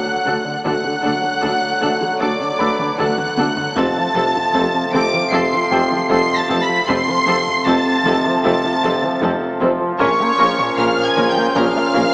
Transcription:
Already playing: sub bass D1, trombone section D3 F#3, french horn section A3 A4, violin section F#5 F#6, grand piano E6
0.06 analog synth bass D2
0.25 cello section D2, tuba D2, double bass section D2, analog synth bass D3, viola section D4 A4, grand piano F#6
0.45 analog synth bass D3
0.65 sub bass D1, analog synth bass D2, cello section D2, double bass section D2, tuba D2, trombone section D3 F#3, french horn section A3 A4, viola section D4 A4, violin section F#5 F#6, taiko
0.84 analog synth bass D3
1.02 cello section D2, tuba D2, double bass section D2, analog synth bass D3, viola section D4 A4
1.22 analog synth bass D2
1.42 analog synth bass D2, double bass section D2, cello section D2, tuba D2, viola section D4 A4, taiko
1.62 analog synth bass D2
1.81 analog synth bass D2, cello section D2, double bass section D2, tuba D2, viola section D4 A4, taiko mid
2.00 analog synth bass D3, taiko mid
2.20 analog synth bass D2, cello section D2, double bass section D2, tuba D2, viola section D4 A4, violin section D5 D6, taiko
2.39 analog synth bass D3
2.59 analog synth bass D2, double bass section D2, tuba D2, cello section D2, viola section D4 A4, grand piano B4 B5
2.79 analog synth bass D3, taiko mid
2.98 analog synth bass D2, double bass section D2, cello section D2, tuba D2, viola section D4 A4, violin section F#5 F#6, taiko mid
3.18 analog synth bass D2, taiko mid
3.37 cello section D2, double bass section D2, tuba D2, analog synth bass D3, viola section D4 A4, taiko high
3.57 analog synth bass D3, taiko low
3.76 double bass section F1, sub bass F1, tuba F1, analog synth bass F2, cello section F2, trombone section C3 F3, viola section C4 A4, french horn section C4 A4, violin section A5 A6, taiko
3.96 analog synth bass F3
4.15 tuba F1, double bass section F1, cello section F2, analog synth bass F3, viola section C4 A4
4.35 analog synth bass F2
4.54 double bass section F1, tuba F1, cello section F2, analog synth bass F2, viola section C4 A4, taiko
4.74 analog synth bass F2
4.93 tuba F1, double bass section F1, cello section F2, analog synth bass F2, viola section C4 A4, violin section D6 D7, taiko mid
5.12 analog synth bass F3, taiko mid
5.32 tuba F1, double bass section F1, cello section F2, analog synth bass F2, viola section C4 A4, violin section C6 C7, taiko
5.52 analog synth bass F3
5.71 tuba F1, double bass section F1, cello section F2, analog synth bass F2, viola section C4 A4, grand piano G4 G5
5.90 analog synth bass F3, taiko mid
6.10 tuba F1, double bass section F1, cello section F2, analog synth bass F2, viola section C4 A4, violin section C6 C7, taiko
6.30 analog synth bass F2
6.36 violin section A5 A6
6.49 tuba F1, double bass section F1, cello section F2, analog synth bass F3, viola section C4 A4
6.63 violin section B5 B6
6.69 analog synth bass F3
6.87 tuba F1, double bass section F1, sub bass F1, cello section F2, analog synth bass F2, trombone section C3 F3, viola section C4 A4, french horn section C4 A4, violin section C6 C7, taiko
7.07 analog synth bass F3
7.27 tuba F1, double bass section F1, cello section F2, analog synth bass F3, viola section C4 A4
7.47 analog synth bass F2
7.66 double bass section F1, tuba F1, analog synth bass F2, cello section F2, viola section C4 A4, violin section A5 A6, taiko
7.86 analog synth bass F2
8.05 tuba F1, double bass section F1, cello section F2, analog synth bass F2, viola section C4 A4, taiko mid
8.25 analog synth bass F3, taiko mid
8.44 tuba F1, double bass section F1, analog synth bass F2, cello section F2, viola section C4 A4, violin section A5 A6, taiko
8.63 analog synth bass F3
8.83 tuba F1, double bass section F1, analog synth bass F2, cello section F2, viola section C4 A4
9.02 analog synth bass F3, taiko mid
9.21 tuba F1, double bass section F1, analog synth bass F2, cello section F2, viola section C4 A4, taiko
9.41 analog synth bass F2
9.61 double bass section F1, tuba F1, cello section F2, analog synth bass F3, viola section C4 A4
9.80 analog synth bass F3
9.99 tuba A#1, double bass section A#1, sub bass A#1, analog synth bass A#2, trombone section A#2, cello section A#2, viola section C#4 A#4, french horn section C#4 A#4, violin section C#5 C#6, taiko
10.20 analog synth bass A#3
10.38 tuba A#1, double bass section A#1, cello section A#2, analog synth bass A#3, viola section C#4 A#4
10.59 analog synth bass A#2
10.77 tuba A#1, double bass section A#1, cello section A#2, analog synth bass A#2, viola section C#4 A#4, violin section F5 F6, taiko
10.97 analog synth bass A#2
11.03 violin section G#5 G#6
11.16 tuba A#1, double bass section A#1, analog synth bass A#2, cello section A#2, viola section C#4 A#4, taiko mid
11.30 violin section G5 G6
11.36 analog synth bass A#3, taiko mid
11.55 tuba A#1, double bass section A#1, analog synth bass A#2, cello section A#2, viola section C#4 A#4, violin section F5 F6, taiko
11.75 analog synth bass A#3
11.94 tuba A#1, double bass section A#1, analog synth bass A#2, cello section A#2, viola section C#4 A#4

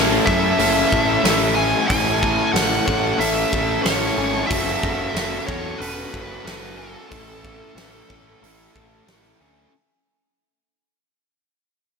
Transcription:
Already playing: picked electric bass A1, overdriven electric guitar A3 C#4 E4 A4
0.25 picked electric bass F#2, overdriven electric guitar C#4 E4 A4, clean electric guitar C#5, lead electric guitar E5, kick
0.58 picked electric bass F#1, overdriven electric guitar A3 C#4 E4 A4, open hi-hat
0.90 picked electric bass A1, overdriven electric guitar C#4 E4 A4, kick
1.23 picked electric bass A1, overdriven electric guitar A3 C#4 E4 A4, snare, open hi-hat
1.54 overdriven electric guitar C#4 E4 A4, lead electric guitar G#5, clean electric guitar G#5
1.87 picked electric bass A1, overdriven electric guitar A3 C#4 E4 A4, lead electric guitar G#5, kick, open hi-hat
2.19 overdriven electric guitar C#4 E4 A4
2.23 kick
2.52 picked electric bass A1, overdriven electric guitar A3 C#4 E4, lead electric guitar F#5, open hi-hat
2.56 overdriven electric guitar A4, snare
2.85 picked electric bass A1, overdriven electric guitar C#4 E4 A4, clean electric guitar C#5, kick
3.17 picked electric bass A1, overdriven electric guitar A3 C#4 E4 A4, lead electric guitar E5, open hi-hat
3.51 picked electric bass A1, overdriven electric guitar C#4 E4 A4, kick
3.82 picked electric bass A1, overdriven electric guitar A3 C#4 E4, lead electric guitar C#5, snare, open hi-hat
3.87 overdriven electric guitar A4
4.15 picked electric bass G#1, overdriven electric guitar C#4 E4 A4, clean electric guitar G#5
4.47 picked electric bass F#1, overdriven electric guitar F#3 C#4 F#4, lead electric guitar E5, kick
4.51 overdriven electric guitar A4, open hi-hat
4.80 picked electric bass F#1, overdriven electric guitar C#4 F#4 A4, kick
5.13 picked electric bass F#1, overdriven electric guitar F#3 C#4 F#4 A4, snare, open hi-hat
5.47 picked electric bass E2, overdriven electric guitar C#4 F#4 A4, lead electric guitar C#5, clean electric guitar C#5, kick
5.78 picked electric bass E1, overdriven electric guitar F#3 C#4 F#4, lead electric guitar B4, open hi-hat
5.83 overdriven electric guitar A4
6.12 picked electric bass F#1, overdriven electric guitar C#4 F#4 A4, kick
6.44 picked electric bass F#1, overdriven electric guitar F#3 C#4 F#4 A4, snare, open hi-hat
6.77 overdriven electric guitar C#4 F#4 A4, lead electric guitar A4, clean electric guitar G#5
7.10 picked electric bass A1, overdriven electric guitar A3 C#4 E4 A4, kick, open hi-hat
7.42 overdriven electric guitar C#4 E4 A4, kick
7.74 picked electric bass A1, overdriven electric guitar A3 C#4 E4 A4, clean electric guitar B4, snare, open hi-hat
8.08 picked electric bass A1, overdriven electric guitar C#4 E4 A4, clean electric guitar C#5, kick
8.41 picked electric bass A1, overdriven electric guitar A3 C#4 E4 A4, open hi-hat
8.73 picked electric bass A1, overdriven electric guitar C#4 E4 A4, kick
9.05 picked electric bass A1, overdriven electric guitar A3 C#4 E4 A4, snare, open hi-hat
9.39 picked electric bass D2, overdriven electric guitar C#4 E4 A4, clean electric guitar G#5

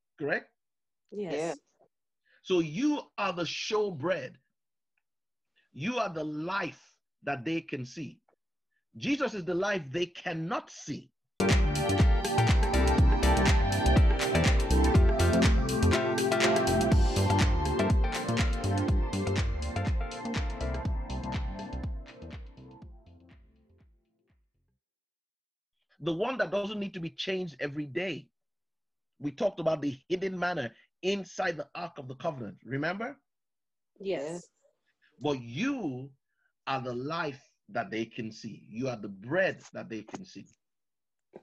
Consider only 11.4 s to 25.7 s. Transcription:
Already playing: string machine G4 G5
11.40 analog synth bass G2, analog polysynth A#3 D4 F4 G4 A5, closed hi-hat
11.50 kick, clap, closed hi-hat
11.64 analog synth bass D2, muted clean electric guitar stroke
11.75 open hi-hat
11.89 analog synth bass G2, closed hi-hat
11.99 clean electric guitar G4 A4 A#4 F5, kick, clap, closed hi-hat
12.25 cross-stick, open hi-hat
12.38 analog synth bass A#2, clean electric guitar G4 A4 A#4 G5, closed hi-hat
12.49 analog polysynth A#3 C4 D4 E4 A4, kick, clap
12.63 cross-stick, closed hi-hat
12.73 analog synth bass C2, clean electric guitar E4 A4 A#4 D5, open hi-hat
12.87 closed hi-hat
12.98 analog synth bass C2, analog polysynth A#3 C4 D4 E4 A5, kick, closed hi-hat
13.12 cross-stick
13.23 analog synth bass C2, clean electric guitar E4 A4 A#4 D5, open hi-hat
13.36 analog synth bass C2, analog polysynth A#3 C4 D4 E4 A5, closed hi-hat
13.47 kick, clap, closed hi-hat
13.61 analog synth bass G2, muted clean electric guitar stroke
13.72 open hi-hat
13.86 analog synth bass C2, closed hi-hat
13.96 clean electric guitar E4 A4 A#4 D5, kick, closed hi-hat
14.11 cross-stick
14.21 clap, open hi-hat
14.35 analog synth bass E2, clean electric guitar E4 A4 A#4 D5, cross-stick, closed hi-hat
14.46 kick, clap
14.60 closed hi-hat
14.70 analog synth bass C2, analog polysynth A#3 C4 D4 E4 A4, open hi-hat
14.84 closed hi-hat
14.94 analog synth bass F2, analog polysynth A3 G4, clean electric guitar F4 G4 A4 E5, kick, closed hi-hat
15.09 cross-stick
15.19 analog synth bass F2, clean electric guitar F4 G4 A4 E5, open hi-hat
15.32 analog synth bass F2, analog polysynth A3 C4 F4 G4, closed hi-hat
15.44 kick, clap, closed hi-hat
15.58 analog synth bass C2, muted clean electric guitar stroke
15.69 open hi-hat
15.83 analog synth bass F2, closed hi-hat
15.93 clean electric guitar F4 G4 A4 E5, clap, closed hi-hat
16.18 cross-stick, open hi-hat
16.32 clean electric guitar F4 G4 A4 E5, closed hi-hat
16.42 analog polysynth A3 C4 F4 G4 E5, clap
16.56 cross-stick, closed hi-hat
16.67 analog synth bass F1, open hi-hat
16.81 analog synth bass C2, closed hi-hat
16.91 analog synth bass G2, analog polysynth A#3 D4 F4 G4 A5, string machine C5 C6, muted clean electric guitar stroke, kick, closed hi-hat, crash
17.05 muted clean electric guitar stroke
17.16 analog synth bass G2, open hi-hat
17.29 analog synth bass G2, analog polysynth A#3 D4 F4 G4 A5, muted clean electric guitar stroke, closed hi-hat
17.40 muted clean electric guitar stroke, kick, clap, closed hi-hat
17.55 analog synth bass D2
17.65 cross-stick, open hi-hat
17.79 analog synth bass G2, clean electric guitar A4 A#4 E5, closed hi-hat
17.90 kick, closed hi-hat
18.04 clean electric guitar A4 A#4 G5
18.14 clap, open hi-hat
18.29 analog synth bass A#2, closed hi-hat
18.39 clean electric guitar A4 A#4 F5, kick, clap
18.53 closed hi-hat
18.64 analog synth bass G2, analog polysynth A#3 D4 F4 G4 A4, open hi-hat
18.78 closed hi-hat
18.88 analog synth bass G2, muted clean electric guitar stroke, kick, closed hi-hat
19.02 muted clean electric guitar stroke
19.13 analog synth bass G2, open hi-hat
19.26 analog synth bass G2, analog polysynth A#3 D4 F4 G4 A5, muted clean electric guitar stroke, closed hi-hat
19.37 muted clean electric guitar stroke, kick, clap, closed hi-hat
19.52 analog synth bass D2
19.62 open hi-hat
19.76 analog synth bass G2, clean electric guitar A4 A#4 F5, closed hi-hat
19.87 kick, clap, closed hi-hat
20.01 clean electric guitar A4 A#4 F5
20.11 open hi-hat
20.25 analog synth bass A#2, closed hi-hat
20.36 analog polysynth A#3 C4 D4 E4 A4, clean electric guitar A4 A#4 F5, kick, clap
20.50 closed hi-hat
20.61 analog synth bass C2, clean electric guitar A4 A#4 D5 E5, open hi-hat
20.74 cross-stick, closed hi-hat
20.85 analog synth bass C2, analog polysynth A#3 C4 D4 E4 A5, kick, closed hi-hat
21.10 analog synth bass C2, open hi-hat
21.23 analog synth bass C2, analog polysynth A#3 C4 D4 E4 A5, closed hi-hat
21.34 kick, clap, closed hi-hat
21.48 analog synth bass G2
21.59 cross-stick, open hi-hat
21.73 analog synth bass C2, closed hi-hat
21.84 kick, closed hi-hat
22.08 clap, open hi-hat
22.22 analog synth bass E2, closed hi-hat
22.32 kick, clap
22.47 closed hi-hat
22.57 analog synth bass C2, analog polysynth A#3 C4 D4 E4 A4, open hi-hat
22.71 closed hi-hat
22.82 analog synth bass F2, analog polysynth A3 C4 E4 F4, kick, closed hi-hat
23.06 analog synth bass F2, open hi-hat
23.20 analog synth bass F2, analog polysynth A3 C4 E4 F4 G4, closed hi-hat
23.31 kick, clap, closed hi-hat
23.45 analog synth bass C2
23.56 open hi-hat
23.70 analog synth bass F2, closed hi-hat
23.80 kick, clap, closed hi-hat
24.05 open hi-hat
24.19 closed hi-hat
24.29 kick, clap
24.44 closed hi-hat
24.54 analog synth bass F1, open hi-hat
24.68 analog synth bass C2, cross-stick, closed hi-hat

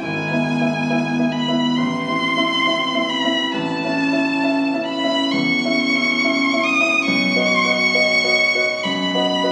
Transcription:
0.03 grand piano G#1, violin G#5
0.31 grand piano B3 E4 E5
0.61 grand piano B3 E4 E5
0.90 grand piano B3 E4 E5
1.19 grand piano B3 E4 E5
1.32 violin B5
1.48 grand piano B3 E4 E5
1.76 grand piano A1, violin C6
2.08 grand piano C4 E4 E5
2.37 grand piano C4 E4 E5
2.67 grand piano C4 E4 E5
2.94 grand piano C4 E4 E5
3.09 violin B5
3.24 grand piano C4 E4 E5
3.52 grand piano A1, violin A5
3.84 grand piano C#4 E4 E5
4.12 grand piano C#4 E4 E5
4.43 grand piano C#4 E4 E5
4.73 grand piano C#4 E4 E5
4.86 violin B5
5.03 grand piano C#4 E4 E5
5.32 grand piano E2, violin C#6
5.64 grand piano C#4 E4 E5
5.94 grand piano C#4 E4 E5
6.23 grand piano C#4 E4 E5
6.53 grand piano C#4 E4 E5
6.63 violin D#6
6.80 grand piano C#4 E4 E5
7.05 grand piano B1, violin C#6
7.36 grand piano F#4 B4 D#5
7.64 grand piano F#4 B4 D#5
7.94 grand piano F#4 B4 D#5
8.24 grand piano F#4 B4 D#5
8.55 grand piano F#4 B4 D#5
8.83 grand piano F#2, violin B5
9.14 grand piano F#4 B4 D#5
9.43 grand piano F#4 B4 D#5

